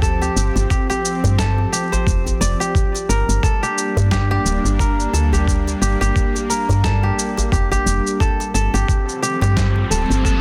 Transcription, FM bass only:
0, 0, Header, 1, 2, 480
1, 0, Start_track
1, 0, Key_signature, -2, "minor"
1, 0, Tempo, 681818
1, 15, Time_signature, 4, 2, 24, 8
1, 7324, End_track
2, 0, Start_track
2, 0, Title_t, "FM bass"
2, 0, Program_c, 0, 39
2, 0, Note_on_c, 0, 38, 80
2, 208, Note_off_c, 0, 38, 0
2, 254, Note_on_c, 0, 31, 95
2, 353, Note_off_c, 0, 31, 0
2, 391, Note_on_c, 0, 31, 98
2, 465, Note_off_c, 0, 31, 0
2, 871, Note_on_c, 0, 43, 94
2, 1167, Note_off_c, 0, 43, 0
2, 1454, Note_on_c, 0, 29, 85
2, 1636, Note_off_c, 0, 29, 0
2, 1694, Note_on_c, 0, 29, 96
2, 1793, Note_off_c, 0, 29, 0
2, 2175, Note_on_c, 0, 31, 92
2, 2273, Note_off_c, 0, 31, 0
2, 2312, Note_on_c, 0, 31, 92
2, 2386, Note_off_c, 0, 31, 0
2, 2792, Note_on_c, 0, 43, 91
2, 3088, Note_off_c, 0, 43, 0
2, 3133, Note_on_c, 0, 26, 78
2, 3232, Note_off_c, 0, 26, 0
2, 3271, Note_on_c, 0, 31, 100
2, 3567, Note_off_c, 0, 31, 0
2, 3614, Note_on_c, 0, 38, 83
2, 4048, Note_off_c, 0, 38, 0
2, 4093, Note_on_c, 0, 31, 96
2, 4192, Note_off_c, 0, 31, 0
2, 4231, Note_on_c, 0, 31, 96
2, 4305, Note_off_c, 0, 31, 0
2, 4710, Note_on_c, 0, 43, 91
2, 5007, Note_off_c, 0, 43, 0
2, 5295, Note_on_c, 0, 29, 87
2, 5477, Note_off_c, 0, 29, 0
2, 5533, Note_on_c, 0, 29, 96
2, 5632, Note_off_c, 0, 29, 0
2, 6014, Note_on_c, 0, 31, 90
2, 6113, Note_off_c, 0, 31, 0
2, 6151, Note_on_c, 0, 31, 93
2, 6225, Note_off_c, 0, 31, 0
2, 6629, Note_on_c, 0, 43, 91
2, 6927, Note_off_c, 0, 43, 0
2, 6973, Note_on_c, 0, 26, 79
2, 7072, Note_off_c, 0, 26, 0
2, 7110, Note_on_c, 0, 31, 97
2, 7324, Note_off_c, 0, 31, 0
2, 7324, End_track
0, 0, End_of_file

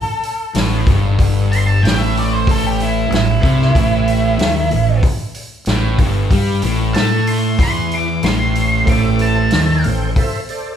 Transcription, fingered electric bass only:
0, 0, Header, 1, 2, 480
1, 0, Start_track
1, 0, Key_signature, 0, "minor"
1, 0, Tempo, 641711
1, 893, Time_signature, 4, 2, 24, 8
1, 8049, End_track
2, 0, Start_track
2, 0, Title_t, "Fingered electric bass"
2, 0, Program_c, 0, 33
2, 415, Note_on_c, 0, 33, 95
2, 637, Note_off_c, 0, 33, 0
2, 654, Note_on_c, 0, 31, 83
2, 1343, Note_off_c, 0, 31, 0
2, 1368, Note_on_c, 0, 33, 82
2, 2300, Note_off_c, 0, 33, 0
2, 2319, Note_on_c, 0, 33, 82
2, 2548, Note_off_c, 0, 33, 0
2, 2572, Note_on_c, 0, 36, 88
2, 2795, Note_off_c, 0, 36, 0
2, 2808, Note_on_c, 0, 33, 84
2, 3260, Note_off_c, 0, 33, 0
2, 3292, Note_on_c, 0, 39, 85
2, 3515, Note_off_c, 0, 39, 0
2, 3536, Note_on_c, 0, 33, 80
2, 3757, Note_off_c, 0, 33, 0
2, 4241, Note_on_c, 0, 33, 91
2, 4469, Note_off_c, 0, 33, 0
2, 4481, Note_on_c, 0, 31, 89
2, 4709, Note_off_c, 0, 31, 0
2, 4723, Note_on_c, 0, 43, 82
2, 4950, Note_off_c, 0, 43, 0
2, 4962, Note_on_c, 0, 33, 87
2, 5190, Note_off_c, 0, 33, 0
2, 5200, Note_on_c, 0, 45, 90
2, 5656, Note_off_c, 0, 45, 0
2, 5678, Note_on_c, 0, 40, 85
2, 6135, Note_off_c, 0, 40, 0
2, 6162, Note_on_c, 0, 33, 90
2, 6617, Note_off_c, 0, 33, 0
2, 6638, Note_on_c, 0, 33, 81
2, 7096, Note_off_c, 0, 33, 0
2, 7130, Note_on_c, 0, 39, 89
2, 7355, Note_off_c, 0, 39, 0
2, 7375, Note_on_c, 0, 33, 74
2, 7598, Note_off_c, 0, 33, 0
2, 8049, End_track
0, 0, End_of_file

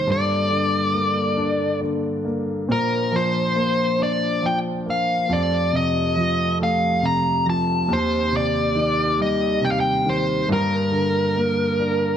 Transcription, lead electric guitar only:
0, 0, Header, 1, 2, 480
1, 0, Start_track
1, 0, Key_signature, -2, "major"
1, 0, Tempo, 870827
1, 45, Time_signature, 6, 3, 24, 8
1, 2926, Tempo, 863309
1, 6740, End_track
2, 0, Start_track
2, 0, Title_t, "Lead electric guitar"
2, 0, Program_c, 0, 29
2, 0, Note_on_c, 0, 72, 68
2, 62, Note_off_c, 0, 72, 0
2, 64, Note_on_c, 0, 74, 63
2, 992, Note_off_c, 0, 74, 0
2, 1498, Note_on_c, 0, 70, 57
2, 1740, Note_off_c, 0, 70, 0
2, 1741, Note_on_c, 0, 72, 55
2, 2220, Note_off_c, 0, 72, 0
2, 2222, Note_on_c, 0, 74, 63
2, 2458, Note_on_c, 0, 79, 65
2, 2462, Note_off_c, 0, 74, 0
2, 2522, Note_off_c, 0, 79, 0
2, 2703, Note_on_c, 0, 77, 67
2, 2937, Note_on_c, 0, 74, 72
2, 2941, Note_off_c, 0, 77, 0
2, 3177, Note_off_c, 0, 74, 0
2, 3179, Note_on_c, 0, 75, 69
2, 3629, Note_off_c, 0, 75, 0
2, 3662, Note_on_c, 0, 77, 72
2, 3898, Note_on_c, 0, 82, 75
2, 3900, Note_off_c, 0, 77, 0
2, 4114, Note_off_c, 0, 82, 0
2, 4143, Note_on_c, 0, 81, 71
2, 4380, Note_off_c, 0, 81, 0
2, 4384, Note_on_c, 0, 72, 79
2, 4620, Note_off_c, 0, 72, 0
2, 4626, Note_on_c, 0, 74, 73
2, 5099, Note_off_c, 0, 74, 0
2, 5101, Note_on_c, 0, 75, 73
2, 5338, Note_on_c, 0, 79, 66
2, 5339, Note_off_c, 0, 75, 0
2, 5370, Note_off_c, 0, 79, 0
2, 5375, Note_on_c, 0, 77, 57
2, 5407, Note_off_c, 0, 77, 0
2, 5425, Note_on_c, 0, 79, 68
2, 5580, Note_off_c, 0, 79, 0
2, 5586, Note_on_c, 0, 72, 60
2, 5799, Note_off_c, 0, 72, 0
2, 5829, Note_on_c, 0, 70, 65
2, 6740, Note_off_c, 0, 70, 0
2, 6740, End_track
0, 0, End_of_file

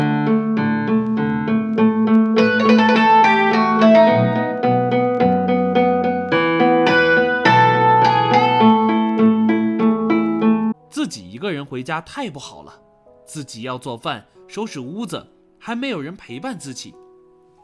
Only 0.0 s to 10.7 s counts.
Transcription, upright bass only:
0, 0, Header, 1, 2, 480
1, 0, Start_track
1, 0, Tempo, 599401
1, 1425, Time_signature, 4, 2, 24, 8
1, 1897, Tempo, 566038
1, 7177, Tempo, 593472
1, 8137, Tempo, 630252
1, 8856, End_track
2, 0, Start_track
2, 0, Title_t, "Upright bass"
2, 0, Program_c, 0, 32
2, 0, Note_on_c, 0, 38, 79
2, 286, Note_off_c, 0, 38, 0
2, 453, Note_on_c, 0, 33, 91
2, 611, Note_off_c, 0, 33, 0
2, 698, Note_on_c, 0, 28, 69
2, 918, Note_off_c, 0, 28, 0
2, 944, Note_on_c, 0, 29, 64
2, 1162, Note_off_c, 0, 29, 0
2, 1180, Note_on_c, 0, 32, 70
2, 1398, Note_off_c, 0, 32, 0
2, 1422, Note_on_c, 0, 33, 74
2, 1577, Note_off_c, 0, 33, 0
2, 1900, Note_on_c, 0, 33, 79
2, 2216, Note_off_c, 0, 33, 0
2, 2386, Note_on_c, 0, 40, 93
2, 3346, Note_on_c, 0, 35, 87
2, 3359, Note_off_c, 0, 40, 0
2, 3498, Note_off_c, 0, 35, 0
2, 3819, Note_on_c, 0, 35, 82
2, 4127, Note_off_c, 0, 35, 0
2, 4298, Note_on_c, 0, 42, 103
2, 5243, Note_off_c, 0, 42, 0
2, 5243, Note_on_c, 0, 40, 105
2, 5397, Note_off_c, 0, 40, 0
2, 5722, Note_on_c, 0, 40, 91
2, 6035, Note_off_c, 0, 40, 0
2, 6210, Note_on_c, 0, 35, 109
2, 7184, Note_off_c, 0, 35, 0
2, 7184, Note_on_c, 0, 33, 91
2, 7336, Note_off_c, 0, 33, 0
2, 7655, Note_on_c, 0, 33, 82
2, 7970, Note_off_c, 0, 33, 0
2, 8142, Note_on_c, 0, 40, 84
2, 8762, Note_off_c, 0, 40, 0
2, 8856, End_track
0, 0, End_of_file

